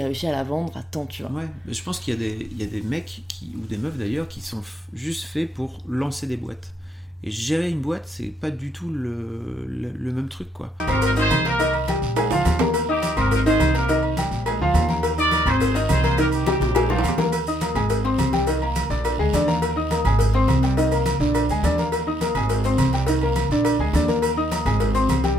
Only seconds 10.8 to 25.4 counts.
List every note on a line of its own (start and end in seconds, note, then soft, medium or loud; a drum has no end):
10.87 11.27 G#1 loud
10.87 11.11 C4 medium
10.87 11.02 G4 medium
10.87 11.02 A#4 medium
10.87 11.12 C5 medium
10.87 11.12 C6 medium
10.87 cowbell medium
10.87 low conga medium
10.87 low agogo loud
10.87 short guiro medium
10.87 maracas soft
11.02 11.10 D#4 medium
11.02 11.11 A#4 loud
11.02 cowbell medium
11.02 high conga soft
11.02 low agogo medium
11.02 long guiro medium
11.02 maracas medium
11.16 11.40 D#3 loud
11.16 11.40 D#4 loud
11.16 11.44 G#4 loud
11.16 11.44 C5 loud
11.16 11.40 D#5 loud
11.16 cowbell medium
11.16 high conga soft
11.16 maracas medium
11.30 11.97 C2 medium
11.30 cowbell medium
11.30 high conga medium
11.30 low timbale medium
11.30 low agogo loud
11.30 short guiro medium
11.30 maracas medium
11.45 11.57 A#3 medium
11.45 11.73 G4 medium
11.45 11.57 A#4 medium
11.45 11.73 A#4 medium
11.45 11.57 A#5 medium
11.45 cowbell medium
11.45 short guiro medium
11.45 maracas soft
11.59 11.83 D#3 medium
11.59 11.83 D#4 medium
11.59 11.83 D#5 medium
11.59 cowbell loud
11.59 low agogo medium
11.59 long guiro medium
11.59 maracas medium
11.74 high conga soft
11.74 low agogo loud
11.88 12.12 G3 medium
11.88 12.12 G4 medium
11.88 12.12 G5 medium
11.88 cowbell medium
11.88 high conga loud
11.88 low agogo loud
11.88 short guiro medium
11.88 maracas medium
12.02 12.29 A#1 medium
12.02 high conga soft
12.02 short guiro medium
12.02 maracas soft
12.16 12.29 G#3 medium
12.16 12.29 G#4 medium
12.16 12.29 G#5 medium
12.16 cowbell loud
12.16 high conga soft
12.16 high timbale loud
12.16 low agogo loud
12.16 long guiro medium
12.16 maracas medium
12.31 12.44 D2 medium
12.31 12.55 F3 medium
12.31 12.55 F4 medium
12.31 12.55 F5 medium
12.31 high conga soft
12.31 high timbale loud
12.31 maracas medium
12.45 13.11 D#2 medium
12.45 cowbell medium
12.45 high conga medium
12.45 low timbale medium
12.45 low agogo medium
12.45 short guiro medium
12.45 maracas medium
12.59 12.84 A#3 medium
12.59 12.84 A#4 medium
12.59 12.84 A#5 medium
12.59 high conga medium
12.59 low timbale loud
12.59 short guiro medium
12.59 maracas soft
12.74 cowbell loud
12.74 high conga soft
12.74 low agogo loud
12.74 long guiro medium
12.74 maracas medium
12.89 13.12 D#4 medium
12.89 13.16 D#4 medium
12.89 13.15 G4 medium
12.89 13.12 D#5 medium
12.89 13.13 D#6 medium
12.89 high conga soft
13.02 cowbell medium
13.02 high conga medium
13.02 low agogo medium
13.02 short guiro medium
13.02 maracas medium
13.17 13.57 G#1 medium
13.17 13.40 C4 medium
13.17 13.31 G4 medium
13.17 13.31 A#4 medium
13.17 13.41 C5 medium
13.17 13.41 C6 medium
13.17 cowbell medium
13.17 low conga medium
13.17 low agogo loud
13.17 short guiro medium
13.17 maracas soft
13.31 13.39 D#4 medium
13.31 13.39 A#4 medium
13.31 cowbell loud
13.31 high conga soft
13.31 low conga medium
13.31 low agogo medium
13.31 long guiro medium
13.31 maracas medium
13.46 13.69 D#3 loud
13.46 13.69 D#4 loud
13.46 13.73 G#4 medium
13.46 13.73 C5 loud
13.46 13.70 D#5 loud
13.46 cowbell medium
13.46 high conga soft
13.46 maracas medium
13.59 14.26 C2 medium
13.59 cowbell medium
13.59 high conga medium
13.59 low timbale medium
13.59 low agogo loud
13.59 short guiro medium
13.59 maracas medium
13.74 13.86 A#3 medium
13.74 14.02 G4 medium
13.74 13.86 A#4 medium
13.74 14.02 A#4 medium
13.74 13.86 A#5 medium
13.74 cowbell medium
13.74 short guiro medium
13.74 maracas soft
13.88 14.12 D#3 medium
13.88 14.12 D#4 medium
13.88 14.13 D#5 medium
13.88 cowbell loud
13.88 high conga soft
13.88 low agogo medium
13.88 maracas medium
14.03 high conga soft
14.03 low agogo medium
14.17 14.41 G3 medium
14.17 14.41 G4 medium
14.17 14.41 G5 medium
14.17 cowbell medium
14.17 high conga loud
14.17 low agogo medium
14.17 short guiro medium
14.17 maracas medium
14.31 14.58 A#1 medium
14.31 high conga soft
14.31 short guiro medium
14.31 maracas soft
14.46 14.58 G#3 medium
14.46 14.58 G#4 medium
14.46 14.58 G#5 medium
14.46 cowbell medium
14.46 high conga soft
14.46 low agogo loud
14.46 long guiro medium
14.46 maracas medium
14.60 14.73 D2 medium
14.60 14.84 F3 medium
14.60 14.85 F4 medium
14.60 14.85 F5 medium
14.60 high conga soft
14.74 15.40 D#2 loud
14.74 cowbell medium
14.74 high conga medium
14.74 low timbale medium
14.74 low agogo medium
14.74 short guiro medium
14.74 maracas medium
14.89 15.13 A#3 medium
14.89 15.13 A#4 medium
14.89 15.13 A#5 medium
14.89 high conga loud
14.89 short guiro medium
14.89 maracas soft
15.03 cowbell loud
15.03 low agogo loud
15.03 long guiro medium
15.03 maracas medium
15.17 15.41 D#4 medium
15.17 15.45 A#4 medium
15.17 15.45 D5 loud
15.17 15.41 D#5 medium
15.17 15.41 D#6 medium
15.17 high conga soft
15.17 maracas medium
15.31 cowbell medium
15.31 high conga loud
15.31 low agogo medium
15.31 short guiro medium
15.31 maracas medium
15.46 15.86 G#1 loud
15.46 15.70 C4 medium
15.46 15.76 G#4 medium
15.46 15.70 C5 medium
15.46 15.76 C5 loud
15.46 15.70 C6 medium
15.46 cowbell medium
15.46 low conga medium
15.46 low agogo loud
15.46 short guiro medium
15.46 maracas soft
15.60 cowbell loud
15.60 high conga soft
15.60 low conga medium
15.60 low agogo medium
15.60 long guiro medium
15.60 maracas medium
15.75 15.98 D#3 loud
15.75 15.98 D#4 loud
15.75 15.99 D#5 loud
15.75 cowbell medium
15.75 high conga soft
15.75 maracas medium
15.89 16.55 C2 medium
15.89 16.17 G#4 medium
15.89 16.17 C5 medium
15.89 cowbell medium
15.89 high conga medium
15.89 low timbale medium
15.89 low agogo loud
15.89 short guiro medium
15.89 maracas medium
16.03 16.15 A#3 medium
16.03 16.16 A#4 medium
16.03 16.16 A#5 medium
16.03 cowbell medium
16.03 high conga medium
16.03 short guiro medium
16.03 maracas soft
16.17 16.42 D#3 medium
16.17 16.42 D#4 medium
16.17 16.25 G4 medium
16.17 16.26 A#4 medium
16.17 16.42 D#5 medium
16.17 cowbell loud
16.17 high conga soft
16.17 low agogo medium
16.17 long guiro medium
16.17 maracas medium
16.32 16.73 D#4 medium
16.32 17.15 G4 medium
16.32 high conga soft
16.32 low agogo medium
16.32 maracas medium
16.46 16.70 G3 medium
16.46 16.70 G4 medium
16.46 16.71 G5 medium
16.46 cowbell medium
16.46 high bongo loud
16.46 high conga loud
16.46 low agogo medium
16.46 short guiro medium
16.46 maracas medium
16.60 17.01 A#1 loud
16.60 high bongo medium
16.60 high conga soft
16.60 short guiro medium
16.60 maracas soft
16.75 16.87 G#3 medium
16.75 16.87 G#4 medium
16.75 16.87 G#5 medium
16.75 cowbell loud
16.75 high bongo medium
16.75 high conga soft
16.75 low agogo loud
16.75 long guiro medium
16.75 maracas medium
16.89 17.13 F3 medium
16.89 17.13 F4 medium
16.89 17.13 F5 medium
16.89 low bongo loud
16.89 high conga soft
16.89 high timbale medium
16.99 high timbale loud
17.03 17.70 D#2 medium
17.03 cowbell medium
17.03 high conga medium
17.03 low agogo medium
17.03 short guiro medium
17.03 maracas medium
17.08 low timbale medium
17.18 17.30 A#3 medium
17.18 17.30 A#4 medium
17.18 17.30 A#5 medium
17.18 low bongo medium
17.18 high conga medium
17.18 low timbale medium
17.18 short guiro medium
17.18 maracas soft
17.32 cowbell loud
17.32 high conga soft
17.32 low agogo loud
17.32 long guiro medium
17.32 maracas medium
17.47 17.59 D#4 medium
17.47 17.59 D#5 medium
17.47 17.59 D#6 medium
17.47 high conga soft
17.47 maracas medium
17.61 17.73 A#3 medium
17.61 17.73 A#4 medium
17.61 17.73 A#5 medium
17.61 cowbell medium
17.61 high conga loud
17.61 low agogo medium
17.61 short guiro medium
17.61 maracas medium
17.75 18.15 G#1 medium
17.75 17.99 G#3 medium
17.75 17.99 G#4 medium
17.75 17.99 G#5 medium
17.75 cowbell medium
17.75 low conga medium
17.75 low agogo loud
17.75 short guiro medium
17.75 maracas soft
17.90 cowbell loud
17.90 high conga soft
17.90 low agogo medium
17.90 long guiro medium
17.90 maracas medium
18.04 18.28 C4 medium
18.04 18.28 C5 medium
18.04 18.28 C6 medium
18.04 cowbell medium
18.04 high conga soft
18.18 18.85 C2 medium
18.18 cowbell medium
18.18 high conga medium
18.18 low timbale medium
18.18 low agogo loud
18.18 short guiro medium
18.18 maracas medium
18.33 18.44 G3 medium
18.33 18.45 G4 medium
18.33 18.45 G5 medium
18.33 cowbell medium
18.33 high conga medium
18.33 short guiro medium
18.33 maracas soft
18.47 18.59 D#3 medium
18.47 18.60 D#4 medium
18.47 18.60 D#5 medium
18.47 cowbell loud
18.47 high conga soft
18.47 low agogo medium
18.47 long guiro medium
18.47 maracas medium
18.62 18.86 A#3 medium
18.62 18.86 A#4 medium
18.62 18.86 A#5 medium
18.62 high conga soft
18.62 low agogo medium
18.75 cowbell medium
18.75 high conga medium
18.75 low agogo medium
18.75 short guiro medium
18.75 maracas medium
18.90 19.17 A#1 medium
18.90 19.14 D3 medium
18.90 19.14 D4 medium
18.90 19.14 D5 medium
18.90 high conga soft
18.90 short guiro medium
18.90 maracas soft
19.05 cowbell loud
19.05 high conga soft
19.05 low agogo loud
19.05 long guiro medium
19.05 maracas medium
19.18 19.32 D2 medium
19.18 19.31 G#3 medium
19.18 19.31 G#4 medium
19.18 19.31 G#5 medium
19.18 high conga soft
19.33 20.00 D#2 loud
19.33 19.45 D3 loud
19.33 19.46 D4 loud
19.33 19.46 D5 loud
19.33 cowbell medium
19.33 high conga medium
19.33 low timbale medium
19.33 low agogo medium
19.33 short guiro medium
19.33 maracas medium
19.48 19.71 A#3 medium
19.48 19.71 A#4 medium
19.48 19.72 A#5 loud
19.48 high conga medium
19.48 short guiro medium
19.48 maracas soft
19.62 cowbell loud
19.62 high conga soft
19.62 low agogo loud
19.62 maracas medium
19.76 19.88 D#4 medium
19.76 19.88 D#5 medium
19.76 19.89 D#6 medium
19.76 high conga soft
19.91 20.03 A#3 medium
19.91 20.03 A#4 medium
19.91 20.03 A#5 medium
19.91 cowbell medium
19.91 high conga loud
19.91 low agogo medium
19.91 short guiro medium
19.91 maracas medium
20.05 20.45 G#1 loud
20.05 20.29 G#3 medium
20.05 20.29 G#4 medium
20.05 20.29 G#5 medium
20.05 cowbell medium
20.05 low conga medium
20.05 low agogo loud
20.05 short guiro medium
20.05 maracas soft
20.19 cowbell loud
20.19 high conga soft
20.19 low conga medium
20.19 low agogo medium
20.19 long guiro medium
20.19 maracas medium
20.34 20.58 C4 medium
20.34 20.58 C5 medium
20.34 20.58 C6 medium
20.34 cowbell medium
20.34 high conga soft
20.48 21.15 C2 loud
20.48 cowbell medium
20.48 high conga medium
20.48 low timbale medium
20.48 low agogo loud
20.48 short guiro medium
20.48 maracas medium
20.63 20.75 G3 medium
20.63 20.75 G4 medium
20.63 20.75 G5 medium
20.63 cowbell medium
20.63 short guiro medium
20.63 maracas soft
20.77 20.89 D#3 medium
20.77 20.89 D#4 medium
20.77 20.90 D#5 medium
20.77 cowbell loud
20.77 high conga soft
20.77 low agogo medium
20.77 long guiro medium
20.77 maracas medium
20.92 21.15 A#3 medium
20.92 21.15 A#4 medium
20.92 21.16 A#5 medium
20.92 high conga soft
20.92 low agogo medium
20.92 maracas medium
21.06 cowbell medium
21.06 high conga loud
21.06 low agogo medium
21.06 short guiro medium
21.06 maracas medium
21.20 21.47 A#1 loud
21.20 21.44 D3 medium
21.20 21.44 D4 medium
21.20 21.44 D5 medium
21.20 high conga soft
21.20 short guiro medium
21.20 maracas soft
21.35 cowbell loud
21.35 high conga soft
21.35 low agogo loud
21.35 long guiro medium
21.35 maracas medium
21.49 21.62 D2 medium
21.49 21.62 G#3 medium
21.49 21.62 G#4 medium
21.49 21.62 G#5 medium
21.49 high conga soft
21.49 maracas medium
21.63 22.30 D#2 medium
21.63 21.76 D3 medium
21.63 21.76 D4 medium
21.63 21.76 D5 medium
21.63 cowbell medium
21.63 high conga medium
21.63 low timbale medium
21.63 low agogo medium
21.63 short guiro medium
21.63 maracas medium
21.78 22.02 A#3 medium
21.78 22.02 A#4 medium
21.78 22.02 A#5 medium
21.78 high conga medium
21.78 short guiro medium
21.78 maracas soft
21.92 cowbell loud
21.92 high conga soft
21.92 low agogo medium
21.92 long guiro medium
21.92 maracas medium
22.07 22.19 D#4 medium
22.07 22.19 D#5 medium
22.07 22.19 D#6 medium
22.07 high conga soft
22.21 22.33 A#3 medium
22.21 22.34 A#4 medium
22.21 22.34 A#5 medium
22.21 cowbell medium
22.21 high conga medium
22.21 low agogo medium
22.21 short guiro medium
22.21 maracas medium
22.35 22.75 G#1 medium
22.35 22.60 G#3 medium
22.35 22.60 G#4 medium
22.35 22.60 G#5 medium
22.35 cowbell medium
22.35 low conga medium
22.35 low agogo loud
22.35 short guiro medium
22.35 maracas soft
22.49 cowbell loud
22.49 high conga soft
22.49 low agogo medium
22.49 long guiro medium
22.49 maracas medium
22.64 22.88 C4 medium
22.64 22.88 C5 medium
22.64 22.89 C6 medium
22.64 cowbell medium
22.64 high conga soft
22.64 maracas medium
22.78 23.45 C2 loud
22.78 cowbell medium
22.78 high conga medium
22.78 low timbale medium
22.78 low agogo loud
22.78 short guiro medium
22.78 maracas medium
22.93 23.05 G3 medium
22.93 23.05 G4 medium
22.93 23.05 G5 medium
22.93 cowbell medium
22.93 short guiro medium
22.93 maracas soft
23.07 23.20 D#3 medium
23.07 23.20 D#4 medium
23.07 23.20 D#5 medium
23.07 cowbell loud
23.07 high conga soft
23.07 low agogo medium
23.07 long guiro medium
23.07 maracas medium
23.21 23.46 A#3 medium
23.21 23.46 A#4 medium
23.21 23.47 A#5 medium
23.21 high conga soft
23.21 low agogo medium
23.36 cowbell medium
23.36 high conga medium
23.36 low agogo loud
23.36 short guiro medium
23.36 maracas medium
23.50 23.77 A#1 medium
23.50 23.75 D3 medium
23.50 23.75 D4 medium
23.50 23.75 D5 medium
23.50 high conga soft
23.50 short guiro medium
23.50 maracas soft
23.65 cowbell loud
23.65 high conga soft
23.65 low agogo loud
23.65 long guiro medium
23.65 maracas medium
23.79 23.93 D2 medium
23.79 23.92 G#3 medium
23.79 23.92 G#4 medium
23.79 23.92 G#5 medium
23.79 high conga soft
23.93 24.60 D#2 loud
23.93 24.06 D3 medium
23.93 24.06 D4 medium
23.93 24.07 D5 medium
23.93 cowbell medium
23.93 high conga medium
23.93 low timbale medium
23.93 low agogo medium
23.93 short guiro medium
23.93 maracas medium
24.08 24.32 A#3 medium
24.08 24.32 A#4 medium
24.08 24.32 A#5 medium
24.08 high conga medium
24.08 short guiro medium
24.08 maracas soft
24.22 cowbell loud
24.22 high conga soft
24.22 low agogo loud
24.22 long guiro medium
24.22 maracas medium
24.37 24.49 D#4 medium
24.37 24.49 D#5 medium
24.37 24.49 D#6 medium
24.37 high conga soft
24.51 24.64 A#3 medium
24.51 24.64 A#4 medium
24.51 24.64 A#5 medium
24.51 cowbell medium
24.51 high conga loud
24.51 low agogo medium
24.51 short guiro medium
24.51 maracas medium
24.65 25.06 G#1 loud
24.65 24.89 G#3 medium
24.65 24.90 G#4 medium
24.65 24.90 G#5 medium
24.65 cowbell medium
24.65 low conga medium
24.65 low agogo loud
24.65 short guiro medium
24.65 maracas soft
24.80 cowbell loud
24.80 high conga soft
24.80 low conga medium
24.80 low agogo medium
24.80 long guiro medium
24.80 maracas medium
24.94 25.18 C4 medium
24.94 25.18 C5 medium
24.94 25.19 C6 medium
24.94 cowbell medium
24.94 high conga soft
24.94 maracas medium
25.09 25.38 C2 medium
25.09 cowbell medium
25.09 high conga medium
25.09 low timbale medium
25.09 low agogo loud
25.09 short guiro medium
25.09 maracas medium
25.24 25.36 G3 medium
25.24 25.36 G4 medium
25.24 25.36 G5 medium
25.24 cowbell medium
25.24 high conga medium
25.24 short guiro medium
25.24 maracas soft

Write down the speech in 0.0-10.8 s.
réussi à la vendre à temps, tu vois. Ouais, mais je pense qu'il y, a des- il y a des mecs qui, ou des meufs d'ailleurs qui sont juste faits pour lancer des boîtes. Et gérer une boîte, c'est pas du tout le, le, le même truc, quoi.